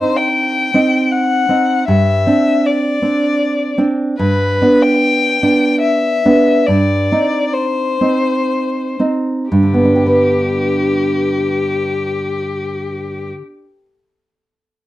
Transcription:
Already playing: C4 D#4 C5
0.17 G5
0.74 C4 D#4
1.11 F#5
1.49 C4 D#4
1.88 G2 E5
2.27 C4 D4
2.66 D5
3.02 C4 D4
3.78 C4 D4
4.19 G2 B4
4.62 B3 D4
4.82 G5
5.43 B3 D4
5.82 E5
6.26 B3 D4
6.66 G2 D5
7.12 C4 D#4
7.53 C5
8.01 C4 D#4
9.00 C4 D#4
9.51 G2 G4
9.63 D3
9.74 B3
9.85 D4
9.96 G4
10.06 B4

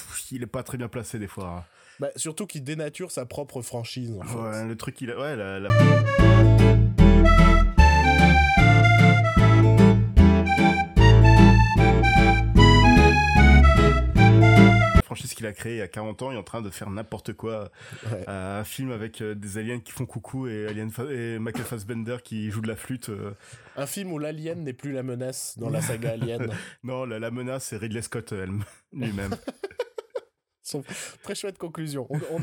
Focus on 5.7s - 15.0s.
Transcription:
Already playing: A1 D5
5.79 D3 F3 C4 D4 A4
6.05 C#5
6.18 A1 E3 G3 C#4 E4 A4
6.43 C#4 E4 A4
6.58 E3 G3 C#4 E4 A4
6.98 E1 E3 G3 C#4 E4 A4
7.24 E5
7.37 E3 G3 C#4 E4 A4
7.78 D2 D3 F3 C4 D4 A4 A5
8.03 C4 D4 A4 G5
8.18 D3 F3 C4 D4 A4
8.57 A1 D3 F3 C4 D4 A4 F5
8.82 F5
8.98 D3 F3 C4 D4 A4
9.23 E5
9.37 A1 E3 G3 C#4 E4 A4
9.63 C#4 E4 A4
9.78 E3 G3 C#4 E4 A4
10.17 E2 E3 G3 C#4 E4 A4
10.45 G5
10.57 E3 G3 C#4 E4 A4
10.96 A1 E3 G3 C#4 E4 A4
11.00 A#5
11.21 C#4 E4 A4 A5
11.36 E3 G3 C#4 E4 A4
11.76 A#1 E3 G3 C#4 E4 A4 G5
12.03 G5
12.15 A1 E3 G3 C#4 E4 A4
12.55 G#1 D3 G#3 B3 E4 G#4 B5
12.81 B3 E4 G#4 G#5
12.96 D2 D3 G#3 B3 E4 G#4
13.35 C#2 D3 G#3 B3 E4 G#4 F#5
13.62 E5
13.75 B1 D3 G#3 B3 E4 G#4
14.15 A1 E3 G3 C#4 E4 A4 G5
14.41 C#4 E4 A4 F5
14.56 E3 G3 C#4 E4 A4
14.81 E5
14.95 E2 E3 G3 C#4 E4 A4

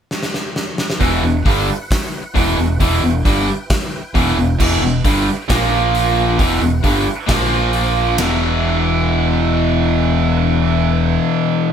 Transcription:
0.11 snare
0.23 snare
0.34 snare
0.56 snare
0.78 snare
0.90 snare
0.99 E1 E2 B2 E3 E4 B4 F#5, kick, open hi-hat
1.23 E1 E2 B2
1.45 G1 G2 D3 G3, kick, open hi-hat
1.91 kick, snare, open hi-hat
2.34 E1 E2 B2 E3, kick, open hi-hat
2.57 E1 E2 B2
2.80 E1 E2 B2 E3 G5, kick, open hi-hat
3.03 E1 E2 B2
3.25 G1 G2 D3 G3, kick, open hi-hat
3.70 kick, snare, open hi-hat
4.14 E1 E2 B2 E3, kick, open hi-hat
4.37 E1 E2 B2
4.60 E1 E2 B2 E3, kick, crash
4.81 E1 E2 B2
5.04 G1 G2 D3 G3, kick, open hi-hat
5.49 A#1 A#2 F3 A#3 F4 C5, kick, snare, open hi-hat
5.95 open hi-hat
6.37 E1 E2 B2 E3 E4 B4 F#5, kick, open hi-hat
6.61 E1 E2 B2
6.83 G1 G2 D3 G3, kick, open hi-hat
7.27 A#1 A#2 F3 A#3 F4 C5, kick, snare, open hi-hat
7.73 open hi-hat
8.16 E1 E2 B2 E4 B4 F#5, snare, ride bell
8.21 E3

